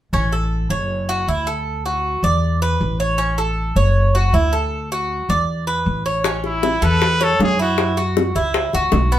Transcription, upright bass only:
0.13 0.66 A1 medium
0.70 1.23 F#1 medium
1.27 2.17 D2 medium
2.23 2.76 E2 medium
2.81 3.70 A1 medium
3.76 4.29 F#1 medium
4.33 5.23 D2 medium
5.29 5.82 E2 medium
5.86 6.76 A1 medium
6.82 7.35 E2 medium
7.39 8.29 F#2 medium
8.35 8.71 C#2 medium
8.73 8.91 C#2 medium
8.93 9.18 B1 medium

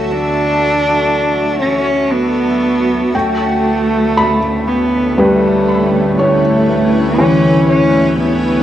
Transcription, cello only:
0.00 0.13 A3 medium
0.11 1.59 D4 loud
1.60 2.12 C#4 loud
2.11 3.16 B3 loud
3.15 4.69 A3 loud
4.67 5.21 B3 medium
5.19 6.18 A3 medium
6.18 7.21 A3 loud
7.20 7.69 C#4 medium
7.69 8.15 C#4 loud
8.19 8.63 B3 medium

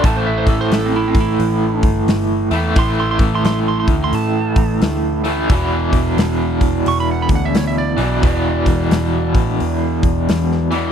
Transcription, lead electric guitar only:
0.05 0.18 A5 loud
0.17 0.25 C5 medium
0.26 0.46 E5 medium
0.38 0.44 C5 loud
0.49 0.61 A4 medium
0.61 0.74 C5 medium
0.74 0.87 A4 medium
0.86 0.94 C4 medium
0.96 1.15 E4 medium
1.08 1.14 C4 medium
1.20 1.85 E4 loud
2.79 2.91 C6 medium
3.00 3.10 C6 medium
3.11 3.18 C6 loud
3.35 3.44 C6 medium
3.45 3.59 C6 medium
3.68 3.79 C6 medium
3.80 3.86 C6 medium
4.04 4.15 C6 medium
4.15 5.46 A5 loud
6.88 7.00 C#6 loud
7.00 7.09 B5 loud
7.11 7.30 F#5 medium
7.22 7.28 B5 medium
7.35 7.48 F#5 medium
7.45 7.57 E5 medium
7.57 7.67 C#5 medium
7.67 7.76 E5 medium
7.78 9.79 D5 loud

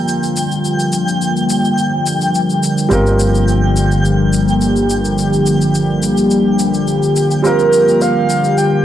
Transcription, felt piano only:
0.00 2.87 G3 medium
0.00 2.87 C4 medium
0.00 2.88 F4 medium
0.00 2.89 A#4 medium
2.89 7.40 G3 medium
2.89 7.40 C4 medium
2.89 7.41 F4 medium
2.93 7.42 A#4 medium
7.42 8.84 G3 medium
7.42 8.84 C4 medium
7.42 8.84 F4 medium
7.46 8.84 A#4 medium

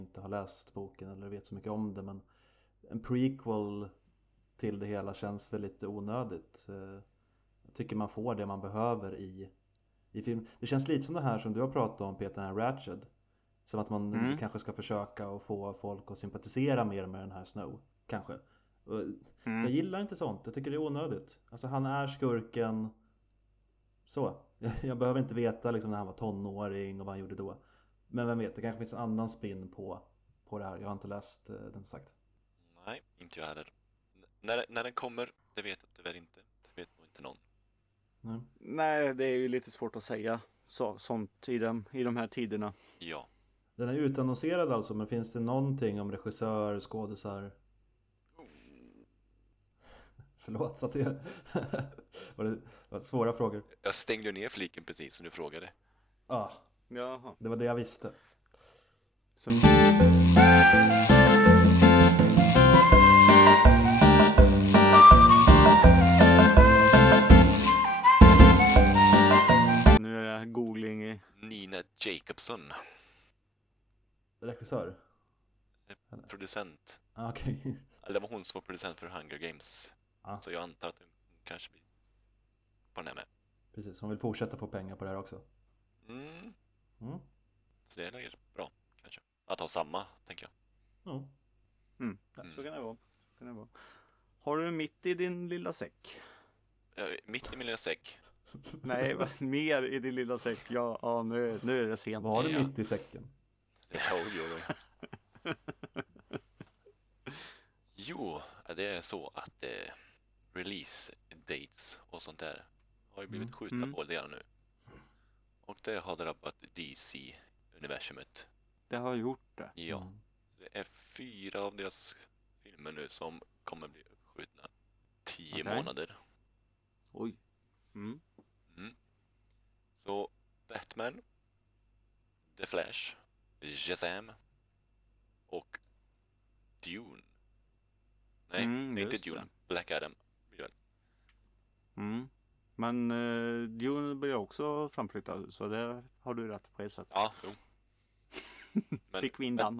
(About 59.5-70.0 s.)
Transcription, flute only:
60.36 60.91 G5 loud
60.90 61.08 F5 medium
61.09 61.29 D5 medium
61.27 61.63 A4 loud
62.37 62.56 F5 medium
62.55 62.72 G5 medium
62.73 63.48 C6 loud
63.47 63.67 A#5 loud
63.65 63.83 G5 medium
63.84 64.19 G5 loud
64.93 65.28 D6 loud
65.29 65.48 C#6 medium
65.47 65.66 C6 medium
65.65 65.84 A#5 loud
65.83 66.02 G5 loud
66.01 66.20 F5 medium
66.19 66.37 D5 medium
66.37 66.55 C5 loud
66.56 67.27 C5 loud
67.66 67.86 C6 medium
67.85 68.02 G5 loud
68.03 68.21 C6 loud
68.21 68.57 C6 medium
68.58 68.78 F#5 loud
68.77 68.94 G5 medium
68.95 69.29 A#5 loud
69.31 69.50 C6 loud
69.48 69.66 A#5 loud
69.67 69.84 G5 medium
69.85 69.91 F5 medium

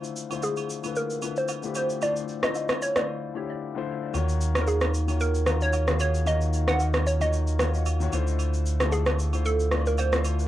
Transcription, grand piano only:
0.00 0.16 D3 medium
0.00 0.16 A3 medium
0.00 0.16 E4 medium
0.00 0.17 F4 medium
0.00 0.17 C5 loud
0.30 0.72 D3 medium
0.30 0.72 A3 medium
0.30 0.72 E4 medium
0.30 0.73 F4 medium
0.30 0.73 C5 medium
0.83 1.15 D3 medium
0.83 1.15 A3 medium
0.83 1.15 E4 medium
0.83 1.16 F4 medium
0.83 1.16 B4 medium
1.21 1.54 D3 medium
1.21 1.54 A3 medium
1.21 1.55 E4 medium
1.21 1.55 F4 medium
1.21 1.55 B4 medium
1.63 1.94 D3 medium
1.63 1.95 A3 medium
1.63 1.95 E4 medium
1.63 1.95 F4 medium
1.63 1.96 G4 medium
2.01 2.34 D3 medium
2.01 2.34 A3 medium
2.01 2.34 E4 medium
2.01 2.35 F4 medium
2.01 2.35 C5 medium
2.42 2.84 D3 medium
2.42 2.84 A3 medium
2.42 2.85 E4 medium
2.42 2.85 F4 medium
2.42 2.85 C5 medium
2.95 3.27 D3 medium
2.95 3.27 A3 medium
2.95 3.28 E4 medium
2.95 3.28 F4 medium
2.95 3.28 C5 medium
3.34 3.67 D3 medium
3.34 3.67 A3 medium
3.34 3.67 E4 medium
3.34 3.68 F4 medium
3.34 3.68 G4 medium
3.75 4.07 D3 medium
3.75 4.07 A3 medium
3.75 4.07 E4 medium
3.75 4.08 F4 medium
3.75 4.08 C5 loud
4.13 4.46 D#3 medium
4.13 4.47 A#3 medium
4.13 4.47 F4 medium
4.13 4.47 F#4 medium
4.13 4.48 C#5 loud
4.54 4.96 D#3 medium
4.54 4.97 A#3 medium
4.54 4.97 F4 medium
4.54 4.97 F#4 medium
4.54 4.98 C#5 medium
5.08 5.39 D#3 medium
5.08 5.40 A#3 medium
5.08 5.40 F4 medium
5.08 5.40 F#4 medium
5.08 5.41 C#5 medium
5.46 5.79 D#3 medium
5.46 5.79 A#3 medium
5.46 5.80 F4 medium
5.46 5.80 F#4 medium
5.46 5.80 A#4 medium
5.87 6.19 D#3 medium
5.87 6.19 A#3 medium
5.87 6.20 F4 medium
5.87 6.20 F#4 medium
5.87 6.20 G#4 medium
6.26 6.59 D#3 medium
6.26 6.59 A#3 medium
6.26 6.59 F4 medium
6.26 6.60 F#4 medium
6.26 6.60 C#5 medium
6.67 7.09 D#3 medium
6.67 7.09 A#3 medium
6.67 7.09 D#4 medium
6.67 7.10 F#4 medium
6.67 7.10 A#4 medium
7.20 7.52 D#3 medium
7.20 7.52 A#3 medium
7.20 7.52 F4 medium
7.20 7.53 F#4 medium
7.20 7.53 C#5 medium
7.59 7.91 D#3 medium
7.59 7.92 A#3 medium
7.59 7.92 F4 medium
7.59 7.92 F#4 medium
7.59 7.93 C#5 medium
8.00 8.12 D#3 medium
8.00 8.12 A#3 medium
8.00 8.12 F4 medium
8.00 8.13 F#4 medium
8.00 8.13 C#5 loud
8.12 8.65 D3 medium
8.12 8.65 A3 medium
8.12 8.66 E4 medium
8.12 8.66 F4 medium
8.12 8.66 C5 loud
8.79 9.21 D3 medium
8.79 9.21 A3 medium
8.79 9.22 E4 medium
8.79 9.22 F4 medium
8.79 8.87 G4 medium
8.88 9.26 A4 medium
9.32 9.64 D3 medium
9.32 9.64 A3 medium
9.32 9.65 E4 medium
9.32 9.65 F4 medium
9.32 9.65 C5 medium
9.71 10.04 D3 medium
9.71 10.04 A3 medium
9.71 10.04 E4 medium
9.71 10.05 F4 medium
9.71 10.05 D5 medium
10.12 10.44 D3 medium
10.12 10.44 A3 medium
10.12 10.44 E4 medium
10.12 10.45 F4 medium
10.12 10.45 C5 medium

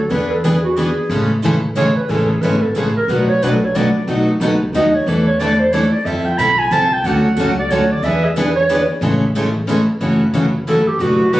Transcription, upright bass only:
0.11 0.90 E2 medium
1.09 1.89 A1 medium
2.09 2.36 A1 medium
2.42 2.70 G#1 medium
2.75 3.03 A1 medium
3.08 3.88 B1 medium
4.07 4.34 B1 medium
4.40 4.69 C#2 medium
4.73 5.02 D#2 medium
5.06 5.86 E2 medium
6.05 6.32 F2 medium
6.39 6.67 B1 medium
6.71 7.00 C2 medium
7.04 7.31 D2 medium
7.37 7.66 C#2 medium
7.71 7.99 D2 medium
8.03 8.82 E2 medium
9.01 9.81 A1 medium
10.01 10.80 F#1 medium
11.00 11.40 F#1 medium

